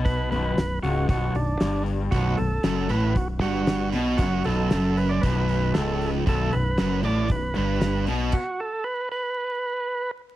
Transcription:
<<
  \new Staff \with { instrumentName = "Tonewheel organ" } { \time 4/4 \key b \minor \tempo 4 = 116 b'8 b'4 fis'8 fis'8 d'4 r8 | fis'8 a'4 b'8 fis'8 fis'4 r8 | fis'8 a'4 b'16 d''16 b'4 a'8. r16 | a'8 b'4 d''8 b'8 b'4 r8 |
fis'8 a'8 b'8 b'2 r8 | }
  \new Staff \with { instrumentName = "Distorted electric guitar" } { \clef bass \time 4/4 \key b \minor r1 | b,,8 b,,8 fis,8 a,8 b,,8 g,4 b,8 | fis,8 b,,8 fis,4 b,,4 cis,4 | b,,8 b,,8 fis,8 a,8 b,,8 g,4 b,8 |
r1 | }
  \new Staff \with { instrumentName = "Overdriven electric guitar" } { \clef bass \time 4/4 \key b \minor b,8 b,,8 b,,8 cis,8 b,,8 b,,8 g,4 | b,,8 b,,8 fis,8 a,8 b,,8 g,4 b,8 | fis,8 b,,8 fis,4 b,,4 cis,4 | b,,8 b,,8 fis,8 a,8 b,,8 g,4 b,8 |
r1 | }
  \new Staff \with { instrumentName = "Fingered electric bass" } { \clef bass \time 4/4 \key b \minor b,,8 b,,,8 b,,,8 cis,,8 b,,,8 b,,,8 g,,4 | b,,,8 b,,,8 fis,,8 a,,8 b,,,8 g,,4 b,,8 | fis,,8 b,,,8 fis,,4 b,,,4 cis,,4 | b,,,8 b,,,8 fis,,8 a,,8 b,,,8 g,,4 b,,8 |
r1 | }
  \new DrumStaff \with { instrumentName = "Drums" } \drummode { \time 4/4 <hho bd>8 hho8 <hho sn>8 hho8 <hho bd>8 hho8 <hho sn>8 hho8 | <hho bd>8 hho8 <hho sn>8 hho8 <hho bd>8 <hho sn>8 <hho sn>8 hho8 | <hho bd>8 hho8 <hho sn>8 hho8 <hho bd>8 hho8 <hho sn>8 hho8 | <hho bd>8 hho8 <hho sn>8 hho8 <hho bd>8 hho8 <hho sn>8 hho8 |
<cymc bd>4 r4 r4 r4 | }
>>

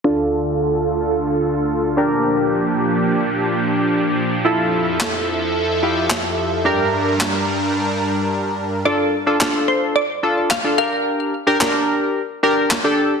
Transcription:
<<
  \new Staff \with { instrumentName = "Synth pluck" } { \time 4/4 \key d \minor \tempo 4 = 109 r1 | r1 | r1 | r1 |
d''4. c''8 d''4 f''8 f''8~ | f''2.~ f''8 r8 | }
  \new Staff \with { instrumentName = "Synth keys" } { \time 4/4 \key d \minor <d' f' a'>2.~ <d' f' a'>8 <d' g' bes'>8~ | <d' g' bes'>2.~ <d' g' bes'>8 r8 | <e' f' a'>2~ <e' f' a'>8 <e' f' g'>4. | <d' g' bes'>1 |
<d' f' a'>8 r16 <d' f' a'>16 <d' f' a'>4 r8 <d' f' a'>8 r16 <d' f' a'>16 <d' g' bes'>8~ | <d' g' bes'>8 r16 <d' g' bes'>16 <d' g' bes'>4 r8 <d' g' bes'>8 r16 <d' g' a'>8 r16 | }
  \new Staff \with { instrumentName = "Supersaw synth" } { \time 4/4 \key d \minor << { <d, f' a'>2.~ <d, f' a'>8 <bes, d' g'>8~ | <bes, d' g'>1 | <f, a' e''>1 | <g, d' bes'>1 |
r1 | r1 | } \\ { d2.~ d8 f8~ | f1~ | f1 | g1 |
r1 | r1 | } >> }
  \new DrumStaff \with { instrumentName = "Drums" } \drummode { \time 4/4 r4 r4 r4 r4 | r4 r4 r4 r4 | r4 <hc sn>4 r4 <hc sn>4 | r4 <hc sn>4 r4 r4 |
r4 <hc sn>4 r4 <hc sn>4 | r4 <hc sn>4 r4 <hc sn>4 | }
>>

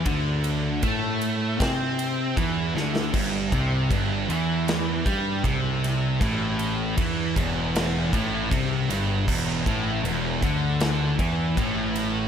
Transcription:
<<
  \new Staff \with { instrumentName = "Distorted electric guitar" } { \clef bass \time 4/4 \key a \dorian \tempo 4 = 78 d4 a4 c'4 e8 d8 | g,8 c8 g,8 e4 g8 c4 | a,4 e8 e,4 a,8 c8 g,8 | e,8 a,8 e,8 d4 e8 a,4 | }
  \new Staff \with { instrumentName = "Distorted electric guitar" } { \clef bass \time 4/4 \key a \dorian d4 a4 c'4 e8 d8 | g,8 c8 g,8 e4 g8 c4 | a,4 e8 e,4 a,8 c8 g,8 | e,8 a,8 e,8 d4 e8 a,4 | }
  \new Staff \with { instrumentName = "Distorted electric guitar" } { \clef bass \time 4/4 \key a \dorian d4 a4 c'4 e8 d8 | g,8 c8 g,8 e4 g8 c4 | a,4 e8 e,4 a,8 c8 g,8 | e,8 a,8 e,8 d4 e8 a,4 | }
  \new Staff \with { instrumentName = "Picked electric bass" } { \clef bass \time 4/4 \key a \dorian d,4 a,4 c4 e,8 d,8 | g,,8 c,8 g,,8 e,4 g,8 c,4 | a,,4 e,8 e,,4 a,,8 c,8 g,,8 | e,,8 a,,8 e,,8 d,4 e,8 a,,4 | }
  \new DrumStaff \with { instrumentName = "Drums" } \drummode { \time 4/4 <bd cymr>8 cymr8 <bd cymr>8 cymr8 <bd cymr sn>8 cymr8 <bd cymr>8 sn16 sn16 | <cymc bd>8 <bd cymr>8 <bd cymr>8 cymr8 <cymr sn>8 <bd cymr>8 <bd cymr>8 <cymr sn>8 | <bd cymr>8 cymr8 <bd cymr>8 <bd cymr>8 <cymr sn>8 <bd cymr>8 <bd cymr>8 <cymr sn>8 | <cymc bd>8 <bd cymr>8 cymr8 <bd cymr>8 <cymr sn>8 <bd cymr>8 <bd cymr>8 <cymr sn>8 | }
>>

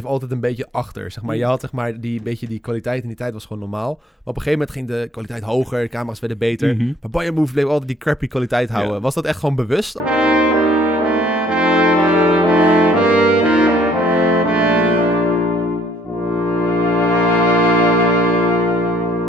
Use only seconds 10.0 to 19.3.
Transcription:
<<
  \new Staff \with { instrumentName = "Cornet" } { \time 3/4 \key bes \major \tempo 4 = 114 bes'4 bes'4. r8 | a'2 a'4 | bes'4 bes'4 f'4 | f'4 f'4. r8 |
f'2.~ | f'2. | }
  \new Staff \with { instrumentName = "French horn" } { \time 3/4 \key bes \major ees'4 ees'4. r8 | ees'2 ees'4 | d'4 ees'8 d'8 c'4 | d'4 d'4. r8 |
d'2.~ | d'2. | }
  \new Staff \with { instrumentName = "Trumpet" } { \time 3/4 \key bes \major ees'4 ees'4 c'4 | a4. r8 c'4 | bes2 c'4 | d'2~ d'8 r8 |
d'2.~ | d'2. | }
  \new Staff \with { instrumentName = "Trombone" } { \time 3/4 \key bes \major c'4 g4 a4 | c'4 g4 a4 | bes4 f8 g8 a4 | a4 bes4 r4 |
bes2.~ | bes2. | }
  \new Staff \with { instrumentName = "Bass trombone" } { \clef bass \time 3/4 \key bes \major ees,2~ ees,8 r8 | f,2. | g,4 ees,4 f,4 | bes,,2~ bes,,8 r8 |
bes,,2.~ | bes,,2. | }
>>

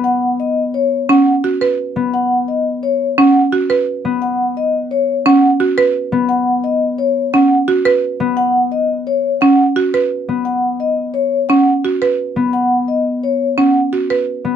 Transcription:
<<
  \new Staff \with { instrumentName = "Vibraphone" } { \time 6/4 \key b \major \tempo 4 = 173 fis''8 r8 dis''8 r8 cis''8 r8 fis''8 r2 r8 | fis''8 r8 dis''8 r8 cis''8 r8 fis''8 r2 r8 | fis''8 r8 dis''8 r8 cis''8 r8 fis''8 r2 r8 | fis''8 r8 dis''8 r8 cis''8 r8 fis''8 r2 r8 |
fis''8 r8 dis''8 r8 cis''8 r8 fis''8 r2 r8 | fis''8 r8 dis''8 r8 cis''8 r8 fis''8 r2 r8 | fis''8 r8 dis''8 r8 cis''8 r8 fis''8 r2 r8 | }
  \new Staff \with { instrumentName = "Marimba" } { \time 6/4 \key b \major r2. cis'8 r8 fis'8 b'8 r4 | r2. cis'8 r8 fis'8 b'8 r4 | r2. cis'8 r8 fis'8 b'8 r4 | r2. cis'8 r8 fis'8 b'8 r4 |
r2. cis'8 r8 fis'8 b'8 r4 | r2. cis'8 r8 fis'8 b'8 r4 | r2. cis'8 r8 fis'8 b'8 r4 | }
  \new Staff \with { instrumentName = "Harp" } { \time 6/4 \key b \major b1~ b4. b8~ | b1~ b4. b8~ | b1~ b4. b8~ | b1~ b4. b8~ |
b1~ b4. b8~ | b1~ b4. b8~ | b1~ b4. b8 | }
>>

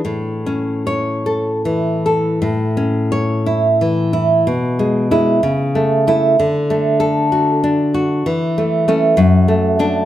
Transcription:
\new Staff \with { instrumentName = "Nylon-string guitar" } { \time 6/8 \key a \major \tempo 4. = 62 << { r4 cis''4 r4 | r4 cis''4 r4 | r4 e'8 r4 e'8 | r4 a'4 r4 |
r4 cis'8 r4 d'8 | } \\ { a,8 cis'4 a'8 e8 a'8 | a,8 cis'4 e'8 e8 e'8 | b,8 gis8 gis8 cis8 a8 a8 | d8 a4 fis'8 d'8 fis'8 |
e8 a8 a8 fis,8 a8 a8 | } >> }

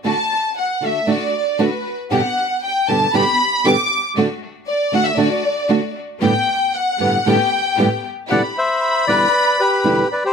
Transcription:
<<
  \new Staff \with { instrumentName = "Violin section" } { \time 4/4 \key g \major \tempo 4 = 116 a''4 fis''8 e''8 d''4 b'8. r16 | fis''4 g''8 a''8 b''4 d'''8. r16 | r4 d''8 fis''16 e''16 d''4. r8 | g''4 fis''4 g''4. r8 |
\key e \minor b''1 | }
  \new Staff \with { instrumentName = "Bandoneon" } { \time 4/4 \key g \major r1 | r1 | r1 | r1 |
\key e \minor <d'' fis''>8 <c'' e''>4 <b' d''>4 <g' b'>4 <b' d''>16 <g' c''>16 | }
  \new Staff \with { instrumentName = "String section" } { \time 4/4 \key g \major <a d' fis'>8 r4 <a d' fis'>8 <a d' fis'>8 r8 <a d' fis'>8 r8 | <b d' g'>8 r4 <b d' g'>8 <b d' g'>8 r8 <b d' g'>8 r8 | <a d' fis'>8 r4 <a d' fis'>8 <a d' fis'>8 r8 <a d' fis'>8 r8 | <a b g'>8 r4 <a b g'>8 <a b g'>8 r8 <a b g'>8 r8 |
\key e \minor <d' e' g'>8 r4 <d' e' g'>8 r4 <d' e' g'>8 r8 | }
  \new Staff \with { instrumentName = "Nylon-string guitar" } { \clef bass \time 4/4 \key g \major <d a d' fis'>8 r4 <d a d' fis'>8 <d a d' fis'>8 r8 <d a d' fis'>8 r8 | <g, b, d g b g'>8 r4 <g, b, d g b g'>8 <g, b, d g b g'>8 r8 <g, b, d g b g'>8 r8 | <d a d' fis'>8 r4 <d a d' fis'>8 <d a d' fis'>8 r8 <d a d' fis'>8 r8 | <g, a, d g b g'>8 r4 <g, a, d g b g'>8 <g, a, d g b g'>8 r8 <g, a, d g b g'>8 r8 |
\key e \minor <e, b, d g b e'>8 r4 <e, b, d g b e'>8 r4 <e, b, d g b e'>8 r8 | }
>>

